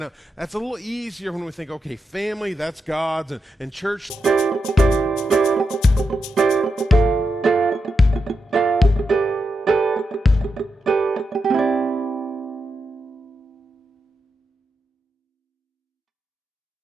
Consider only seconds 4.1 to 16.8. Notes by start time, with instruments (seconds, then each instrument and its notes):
Already playing: ukulele G4
4.10 shaker
4.24 ukulele E4 G4 C5 D5, shaker
4.38 shaker
4.52 ukulele G4 C5
4.65 ukulele G4 C5, shaker
4.77 ukulele E4 G4 C5 D5, kick, shaker
4.92 shaker
5.17 shaker
5.30 ukulele E4 G4 C5 D5, shaker
5.45 shaker
5.56 ukulele G4 C5
5.71 ukulele G4 C5, shaker
5.83 kick, shaker
5.97 ukulele G4 C5, shaker
6.10 ukulele G4 C5
6.23 shaker
6.37 ukulele E4 G4 C5 D5, shaker
6.50 shaker
6.64 ukulele G4 C5
6.78 ukulele G4 C5, shaker
6.91 ukulele F4 A4 D5 F5, kick
7.44 ukulele F4 A4 D5 F5
7.72 ukulele F4 D5
7.85 ukulele F4 D5
7.99 kick
8.13 ukulele F4 D5
8.26 ukulele F4 D5
8.53 ukulele F4 A4 D5 F5
8.82 ukulele G4, kick
8.96 ukulele G4 D5
9.09 ukulele G4 A4 B4 D5
9.67 ukulele G4 A4 B4 D5
9.96 ukulele G4 D5
10.11 ukulele G4 D5
10.26 kick
10.41 ukulele G4 D5
10.56 ukulele G4 D5
10.86 ukulele G4 A4 B4 D5
11.16 ukulele G4 D5
11.32 ukulele G4 D5
11.44 ukulele G4
11.50 ukulele C4
11.54 ukulele E4
11.59 ukulele D5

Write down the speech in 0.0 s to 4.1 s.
Now, that's a little easier when we think, okay, family, that's God's, and, and church